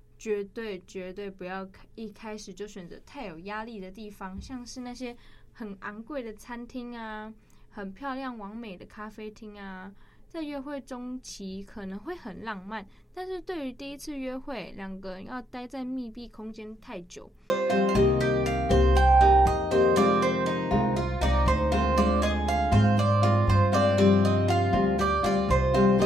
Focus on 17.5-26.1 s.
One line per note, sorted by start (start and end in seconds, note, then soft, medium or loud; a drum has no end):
17.50 17.69 G3 soft
17.50 17.69 C4 soft
17.50 17.68 F4 soft
17.50 17.69 F4 medium
17.50 17.90 C5 medium
17.69 17.94 F3 medium
17.69 17.94 G3 medium
17.69 17.94 C4 medium
17.69 17.94 F4 medium
17.69 17.94 C5 medium
17.89 17.95 F5 medium
17.94 18.66 C2 medium
17.94 18.69 C3 medium
17.94 18.69 D#3 medium
17.94 18.70 A#3 medium
17.94 18.69 C4 medium
17.94 18.68 G4 medium
17.94 18.42 D#5 loud
18.21 18.69 G4 medium
18.46 18.96 F5 loud
18.69 19.42 C2 medium
18.69 18.94 D#3 medium
18.69 18.94 A#3 medium
18.69 18.94 C4 medium
18.69 18.94 G4 medium
18.69 19.19 C5 medium
18.95 19.46 G5 loud
18.95 muted nylon-string guitar stroke medium
19.21 19.71 A#3 soft
19.21 19.70 C4 soft
19.21 19.69 D#4 medium
19.21 19.70 G4 medium
19.45 20.65 F2 medium
19.45 19.93 D#5 loud
19.71 19.95 D#3 medium
19.71 19.96 A#3 medium
19.71 19.95 C4 medium
19.71 19.95 G4 medium
19.71 19.95 C5 medium
19.96 20.70 C3 medium
19.96 20.71 D#3 medium
19.96 20.72 G#3 medium
19.96 20.45 C4 medium
19.96 20.71 C4 medium
19.96 20.70 F4 medium
19.96 20.20 D5 loud
20.22 21.25 C5 medium
20.46 20.95 D#4 medium
20.71 21.18 C2 medium
20.71 20.95 D#3 medium
20.71 20.96 G#3 medium
20.71 20.96 C4 medium
20.71 20.95 F4 medium
20.96 21.21 F4 medium
20.96 muted nylon-string guitar stroke medium
21.21 21.45 C2 medium
21.21 21.71 G#3 soft
21.21 21.71 C4 soft
21.21 21.70 D#4 medium
21.21 21.71 F4 soft
21.21 21.46 D5 loud
21.46 22.66 D2 medium
21.46 21.99 C5 loud
21.72 21.96 D#3 medium
21.72 21.96 G#3 medium
21.72 21.96 C4 medium
21.72 21.96 F4 medium
21.72 22.21 C5 medium
21.96 22.71 D3 medium
21.96 22.71 G#3 medium
21.96 22.72 C4 medium
21.96 22.71 F4 medium
21.96 22.23 D5 loud
22.22 22.71 G#4 medium
22.22 22.30 D#5 medium
22.48 22.99 F5 loud
22.71 23.44 G#2 loud
22.71 22.96 G#3 medium
22.71 22.96 C4 medium
22.71 22.96 F4 medium
22.71 23.21 C5 medium
22.97 23.45 D5 medium
22.97 muted nylon-string guitar stroke medium
23.22 23.73 G#3 soft
23.22 23.72 C4 soft
23.22 23.71 F4 soft
23.22 23.72 F4 medium
23.47 24.67 G2 medium
23.47 23.75 C5 medium
23.72 23.98 G#3 medium
23.72 23.97 C4 medium
23.72 23.97 F4 medium
23.72 23.97 C5 medium
23.72 24.24 D5 loud
23.97 24.72 C3 medium
23.97 24.73 F3 medium
23.97 24.74 G3 medium
23.97 24.47 C4 medium
23.97 24.73 C4 medium
23.97 24.71 F4 medium
24.25 24.50 D#5 medium
24.48 24.97 F4 medium
24.48 24.96 F5 medium
24.73 25.20 D2 medium
24.73 24.97 F3 medium
24.73 24.98 G3 medium
24.73 24.98 C4 medium
24.73 24.97 F4 medium
24.98 25.23 G4 medium
24.98 25.25 D5 medium
24.98 muted nylon-string guitar stroke medium
25.23 25.47 D2 medium
25.23 25.74 G3 soft
25.23 25.73 C4 soft
25.23 25.72 F4 soft
25.23 25.73 F4 medium
25.23 25.51 D5 medium
25.49 26.05 C2 medium
25.49 25.97 C5 medium
25.74 25.98 F3 medium
25.74 25.99 G3 medium
25.74 25.99 C4 medium
25.74 25.98 F4 medium
25.74 26.05 C5 medium
25.98 26.05 C3 medium
25.98 26.05 D#3 medium
25.98 26.05 A#3 medium
25.98 26.05 C4 medium
25.98 26.05 G4 medium
25.98 26.05 D#5 medium